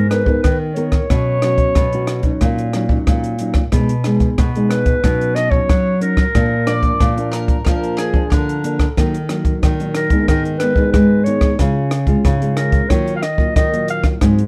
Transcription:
Already playing: G#2 G#3
0.09 B3 D#4 A#4 B4, cross-stick, closed hi-hat
0.26 B3 D#4 A#4, kick
0.43 D#3 B4, kick, cross-stick, closed hi-hat
0.74 B3 D#4 A#4 C#5, closed hi-hat
0.92 kick, cross-stick, closed hi-hat
1.10 B2 F#3 C#4 F#4, kick, cross-stick, closed hi-hat
1.42 F#3 C#4 F#4, cross-stick, closed hi-hat
1.58 kick, closed hi-hat
1.75 B2 F#3, kick, cross-stick, closed hi-hat
1.93 F#3 C#4 F#4, closed hi-hat
2.07 cross-stick, closed hi-hat
2.23 F#3 C#4 D#4, kick, closed hi-hat
2.41 A#2, kick, cross-stick, closed hi-hat
2.58 closed hi-hat
2.73 F#3 C#4 D#4, cross-stick, closed hi-hat
2.89 F#3 C#4 D#4, kick
3.07 A#2, kick, cross-stick, closed hi-hat
3.24 closed hi-hat
3.39 F#3 C#4 D#4, closed hi-hat
3.54 kick, cross-stick, closed hi-hat
3.72 B2 G#3 B3 D#4, kick, cross-stick, closed hi-hat
3.89 closed hi-hat
4.04 G#3 B3 D#4, cross-stick, closed hi-hat
4.20 kick, closed hi-hat
4.38 B2, kick, cross-stick, closed hi-hat
4.55 G#3 B3 D#4, closed hi-hat
4.69 B4, cross-stick, closed hi-hat
4.86 kick, closed hi-hat
5.03 B2 F#3 C#4 D#4, kick, cross-stick, closed hi-hat
5.21 closed hi-hat
5.35 D#5, cross-stick, closed hi-hat
5.50 F#3 C#4 D#4 C#5, kick
5.69 F#3, kick, cross-stick, closed hi-hat
6.01 F#3 C#4 D#4 A#4, closed hi-hat
6.17 kick, cross-stick, closed hi-hat
6.34 A#2 F3 A#3 D4, kick, cross-stick, closed hi-hat
6.66 F3 A#3 D4 D5, cross-stick, closed hi-hat
6.83 kick, closed hi-hat
6.99 A#2 F3, kick, cross-stick, closed hi-hat
7.17 F3 A#3 D4, closed hi-hat
7.32 A#4, cross-stick, closed hi-hat
7.48 kick, closed hi-hat
7.65 A#2 F3 A#3 D4 A#4, kick, cross-stick, closed hi-hat
7.83 closed hi-hat
7.97 G#4, cross-stick, closed hi-hat
8.13 F3 A#3 D4, kick
8.30 D3 F3 A#4, kick, cross-stick, closed hi-hat
8.49 closed hi-hat
8.63 F3 A#3 D4, closed hi-hat
8.79 kick, cross-stick, closed hi-hat
8.97 D#3 F#3 A#3 D#4, kick, cross-stick, closed hi-hat
9.14 closed hi-hat
9.29 F#3 A#3 D#4, cross-stick, closed hi-hat
9.45 kick, closed hi-hat
9.63 A#2 D#3, kick, cross-stick, closed hi-hat
9.80 F#3 A#3 D#4, closed hi-hat
9.95 A#4, cross-stick, closed hi-hat
10.10 D#3 G#3 B3 D#4, kick, closed hi-hat
10.28 G#2 D#3 A#4, kick, cross-stick, closed hi-hat
10.45 closed hi-hat
10.58 D#3 G#3 B3 B4, cross-stick, closed hi-hat
10.63 D#4
10.76 D#3 G#3 B3 D#4, kick
10.92 G#2 G#3 B4, kick, cross-stick, closed hi-hat
11.24 D#3 G#3 B3 D#4 C#5, closed hi-hat
11.41 kick, cross-stick, closed hi-hat
11.59 C#3 G#3 C#4 F4, kick, cross-stick, closed hi-hat
11.91 cross-stick, closed hi-hat
12.07 G#3 C#4 F4, kick, closed hi-hat
12.25 G#2 C#3, kick, cross-stick, closed hi-hat
12.42 G#3 C#4 F4, closed hi-hat
12.57 A#4, cross-stick, closed hi-hat
12.72 kick, closed hi-hat
12.89 D#3 F#3 A#3 F4 C#5, kick, cross-stick, closed hi-hat
13.07 closed hi-hat
13.16 F5
13.23 D#5, cross-stick, closed hi-hat
13.38 F#3 A#3 F4, kick
13.56 A#2 D#3 D#5, kick, cross-stick, closed hi-hat
13.72 F#3 A#3 F4, closed hi-hat
13.88 F5, closed hi-hat
14.04 kick, cross-stick, closed hi-hat
14.21 G#2 F#3 C4 D#4, kick, cross-stick, closed hi-hat
14.38 closed hi-hat

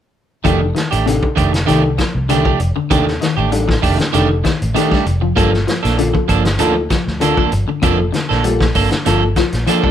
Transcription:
0.44 F1 D#3 F3 A3 D4 D#4 G4 A4, kick, closed hi-hat, claves
0.61 muted clean electric guitar stroke
0.75 D#3, snare, closed hi-hat
0.91 A1 A3 D4 G4, closed hi-hat, claves
1.06 C3 D4 D#4 G4 A4, muted clean electric guitar stroke, closed hi-hat
1.23 muted clean electric guitar stroke, kick
1.36 F1 D#3 A3 D4 G4, kick, closed hi-hat, claves
1.52 D3, muted clean electric guitar stroke, snare, closed hi-hat
1.66 C2 D#3 A3 D4 D#4 G4 A4, closed hi-hat
1.83 muted clean electric guitar stroke
1.98 F3, muted clean electric guitar stroke, kick, snare, closed hi-hat, claves
2.15 C2
2.29 D3 D#3 A3 D4 D#4 G4 A4, closed hi-hat, claves
2.45 F3 A3 D4 G4, kick
2.60 F1, muted clean electric guitar stroke, closed hi-hat
2.76 D3, muted clean electric guitar stroke, muted fingered electric bass stroke
2.90 D#2 C3 D#3 A3 D4 D#4 G4 A4, kick, closed hi-hat, claves
3.07 muted clean electric guitar stroke, snare
3.21 D#3, snare, closed hi-hat
3.37 A1 A3 D4 G4, claves
3.52 G3 D4 D#4 G4 A4, muted clean electric guitar stroke, closed hi-hat
3.68 F3, muted clean electric guitar stroke, kick, snare
3.82 F1 D#3 A3 D4 G4, kick, open hi-hat, claves
3.99 D3, muted clean electric guitar stroke, snare, closed hi-hat
4.13 F1 D3 D#3 A3 D4 D#4 G4 A4, closed hi-hat
4.29 muted clean electric guitar stroke
4.44 D#3, muted clean electric guitar stroke, kick, snare, closed hi-hat, claves
4.62 A1, closed hi-hat
4.74 D#3 A3 D4 D#4 G4 A4, closed hi-hat, claves
4.91 G3 A3 D4 G4, muted fingered electric bass stroke, kick, snare
5.06 F1, muted clean electric guitar stroke, closed hi-hat
5.21 F3, muted clean electric guitar stroke
5.36 G1 F3 G3 A#3 D4 F4 A4, kick, closed hi-hat, claves
5.52 muted clean electric guitar stroke, snare
5.67 F3, snare, closed hi-hat
5.83 A#1 A#3 D4 A4, snare, closed hi-hat, claves
5.97 D3 A#3 F4 A4, muted clean electric guitar stroke, closed hi-hat
6.14 F3, muted clean electric guitar stroke, kick
6.28 G1 F3 A#3 D4 A4, kick, closed hi-hat, claves
6.44 D3, muted clean electric guitar stroke, snare, closed hi-hat
6.59 D2 F3 A#3 D4 D#4 F4 A4, closed hi-hat
6.75 muted clean electric guitar stroke
6.90 F3, muted clean electric guitar stroke, kick, snare, closed hi-hat, claves
7.07 D2, snare
7.20 D3 A#3 D4 F4 A4, closed hi-hat, claves
7.37 F3 A#3 D4 A4, kick
7.52 G1, muted clean electric guitar stroke, closed hi-hat
7.68 D3, muted clean electric guitar stroke
7.82 F1 C3 F3 A#3 D4 F4 A4, kick, closed hi-hat, claves
7.99 muted clean electric guitar stroke
8.12 D3, snare, closed hi-hat
8.29 A#1 A#3 D4 A4, snare, claves
8.44 G3 A#3 F4 A4, muted clean electric guitar stroke, closed hi-hat
8.61 F3, muted clean electric guitar stroke, kick, snare
8.75 G1 A#3 D4 A4, muted clean electric guitar stroke, kick, open hi-hat, claves
8.91 D3, muted clean electric guitar stroke, snare, closed hi-hat
9.06 G1 D3 F3 A#3 F4 A4, muted clean electric guitar stroke, snare, closed hi-hat
9.23 muted clean electric guitar stroke
9.36 F3, muted clean electric guitar stroke, kick, snare, closed hi-hat, claves
9.52 A#1, snare, closed hi-hat
9.67 F3 A#3 D4 F4 A4, closed hi-hat, claves
9.83 G3 A#3 D4 A4, muted fingered electric bass stroke, kick

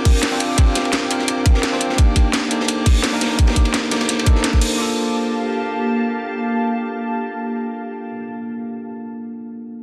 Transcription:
Already playing: C4 D4 F4 G4 A#4 F5 G5 D6
0.05 kick, closed hi-hat, open hi-hat
0.22 snare, closed hi-hat, ride
0.31 C4 D4 F4 C5, snare
0.40 closed hi-hat, ride
0.56 C4 D4 F4 G4, kick, closed hi-hat, ride
0.75 snare, closed hi-hat, ride
0.85 ride
0.92 snare, closed hi-hat, ride
1.09 C4 D4 F4 A#4, closed hi-hat, ride
1.19 snare
1.28 closed hi-hat, ride
1.46 kick, closed hi-hat, ride
1.54 snare
1.63 snare, closed hi-hat, ride
1.72 C4 D4 F4 C5, snare
1.80 closed hi-hat, ride
1.89 snare
1.97 A#3 D4 D#4 G4 C5 D6, kick, closed hi-hat, ride
2.16 kick, closed hi-hat, ride
2.33 snare, closed hi-hat, ride
2.49 A#3 D4 D#4 A4, closed hi-hat, ride
2.60 snare
2.68 closed hi-hat, ride
2.86 kick, closed hi-hat, open hi-hat
3.03 snare, closed hi-hat, ride
3.12 A#3 D4 D#4 A#4, snare
3.21 snare, closed hi-hat, ride
3.37 A#3 D4 D#4 G4, kick, closed hi-hat, ride
3.47 snare, ride
3.56 kick, closed hi-hat
3.65 ride
3.74 snare, closed hi-hat, ride
3.91 A#3 D4 D#4 A4, snare, closed hi-hat, ride
4.01 snare, ride
4.09 snare, closed hi-hat, ride
4.19 ride
4.25 A#3 D4 D#4 A4, kick, closed hi-hat, ride
4.35 snare
4.44 snare, closed hi-hat, ride
4.53 kick, snare
4.61 closed hi-hat, open hi-hat
4.77 A#3 D4 F4 G4 F5 A5
4.82 A4

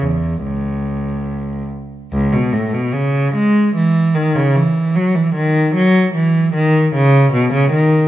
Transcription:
0.01 E2
0.43 C#2
2.12 C#2
2.32 B2
2.53 A2
2.73 B2
2.93 C#3
3.34 G#3
3.75 E3
4.15 D#3
4.35 C#3
4.55 E3
4.95 F#3
5.15 E3
5.34 D#3
5.75 F#3
6.14 E3
6.53 D#3
6.93 C#3
7.32 B2
7.53 C#3
7.71 D#3

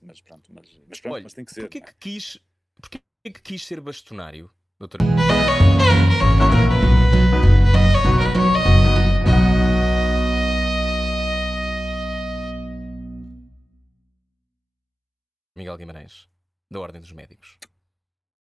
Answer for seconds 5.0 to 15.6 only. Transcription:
5.00 B1 E3 G#3 B3 E4 G#4
5.18 B4
5.29 E3 G#3 B3 E4 G#4 B4 D#5
5.48 C#5
5.60 F#2 C#3 E3 A#3 C#4 F#4
5.78 A#4
5.90 C#3 E3 A#3 C#4 F#4
6.09 A#4
6.20 G#1 C#3 E3 A#3 C#4 F#4 C#5
6.39 A#3 C#4 E4 F#4 A#4 C#5
6.51 A#1 C#3 E3 A#3 C#4 F#4 A#4
6.70 B4
6.82 B1 B2 F#3 B3 D#4 F#4
7.12 B2 F#3 B3 D#4 F#4
7.32 F#3 B3 D#4 F#4 B4
7.42 F#1 B2 F#3 B3 D#4 F#4
7.63 B4
7.73 B2 F#3 B3 D#4 F#4 D#5
7.94 C#5
8.04 B1 B2 F#3 B3 D#4 F#4 B4
8.19 A#4
8.25 B4
8.34 B2 F#3 B3 D#4 F#4 C#5
8.55 D#5
8.65 F#1 B2 F#3 B3 D#4 F#4
8.84 F#3 B3 D#4 F#4 B4
8.95 B2 F#3 B3 D#4 F#4
9.21 B2 B3
9.26 B1 B2 F#3 B3 D#4 F#4 D#5
9.30 F#4 F#5

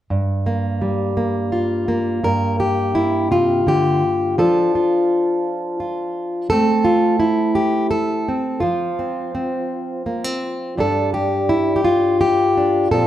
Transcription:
0.10 G2
0.46 A#3
0.81 G3
1.17 A#3
1.52 F4
1.88 A#3
2.24 G2 A#4
2.60 G4
2.95 E4
3.31 C3 F4
3.67 D3 G4
4.38 F3 D4 F4 A4
4.75 F4
5.80 F4
6.50 A3 C4 A4
6.84 F4
7.20 E4
7.55 G4
7.91 A4
8.28 C4
8.60 F3 F4
8.99 C4
9.35 C4
10.06 A#3
10.24 C4
10.77 G2 G3 D4 A4
11.14 G4
11.49 E4
11.76 G4
11.85 F4
12.21 G4
12.57 D4
12.91 A#2 F3 C4 F4 A4

